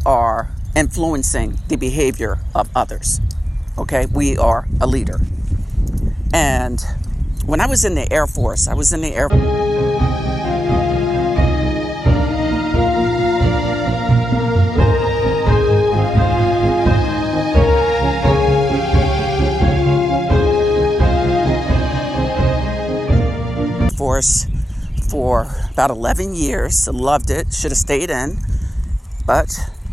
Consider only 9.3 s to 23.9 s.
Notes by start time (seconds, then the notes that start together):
9.30 C2 C3 D#3 G#3 G#4 D#5 G#5, taiko
9.76 C2 C3 C5
9.97 C2 C3 G4 D#5 G5, taiko
10.22 C2 C3 D#5
10.45 C2 C3 F4 C5 F5
10.68 C2 C3 D#5, taiko
10.90 C2 C3 D#5
11.13 C2 C3 C5
11.35 C2 C3 D#4 D#5, taiko
11.57 C2 C3 D#5
12.04 A#1 A#2 F3 A#3 D4 A#4 D5 F5 A#5, taiko
12.28 D#4 D#5
12.50 A#1 A#2 F4
12.73 A#1 A#2 F4 A#4 F5, taiko
12.96 A#1 A#2 A#4
13.18 A#1 A#2 F4
13.41 A#1 A#2 D4 A#4 D5, taiko
13.63 A#1 A#2 A#4
13.86 A#1 A#2 A#3 F4 A#4
14.08 A#1 A#2 A#3 A#4, taiko low-mid
14.32 A#1 A#2 A#4, taiko high
14.55 taiko low
14.77 G#1 G#2 A#4 C5 D#5 G#5 A#5, taiko
15.22 G#1 G#2 D#3 C4 G#4
15.46 G#1 G#2 G#4 C5 G#5, taiko
15.70 G#1 G#2 C5
15.93 G#1 G#2 D#3 C4 F4 G#4 F5
16.15 G#1 G#2 C5, taiko
16.39 G#1 G#2 C5
16.62 G#1 G#2 D#3 C4 G#4
16.85 G#1 G#2 D#4 C5 D#5, taiko
17.07 G#1 G#2 C5
17.31 D#3 C4
17.53 C#2 C#3 A#4 C#5 F5 A#5, taiko
18.00 C#2 C#3 F3 C#4 G#4
18.23 C#2 C#3 G#4 C#5 G#5, taiko
18.46 C#2 C#3 C#5
18.69 C#2 C#3 F3 C#4 G4 G#4 G5
18.92 C#2 C#3 C#5, taiko
19.15 C#2 C#3 C#5
19.38 C#2 C#3 F3 C#4 G#4
19.60 C#2 C#3 F4 C#5 F5, taiko
19.84 C#2 C#3 C#5
20.08 F3 C#4
20.29 C2 C3 D#4 G#4 C5 D#5 G#5, taiko
20.75 C2 C3 D#3 C4 G#4
20.99 C2 C3 F4 C5 F5, taiko
21.22 C2 C3 C5
21.44 C2 C3 D#3 C4 D#4 G#4 D#5
21.68 C2 C3 D4 C5 D5, taiko
21.92 C2 C3 C5
22.14 C2 C3 D#3 C4 G#4 C5
22.36 C2 C3 C5 D#5, taiko
22.42 D#4
22.61 C2 C3 G#3 G#4 C5
22.87 D#3 C4
23.08 A#1 A#2 A#3 A#4 D5 F5, taiko
23.16 A#2
23.25 A#2
23.32 A#2
23.39 A#2
23.46 A#2
23.55 A#1 A#2 F3 D4 A#4
23.62 A#2
23.70 A#2
23.78 A#1 A#2 D5, taiko
23.86 A#2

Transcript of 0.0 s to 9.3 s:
are influencing the behavior of others. Okay, we are a leader. And when I was in the Air Force, I was in the Air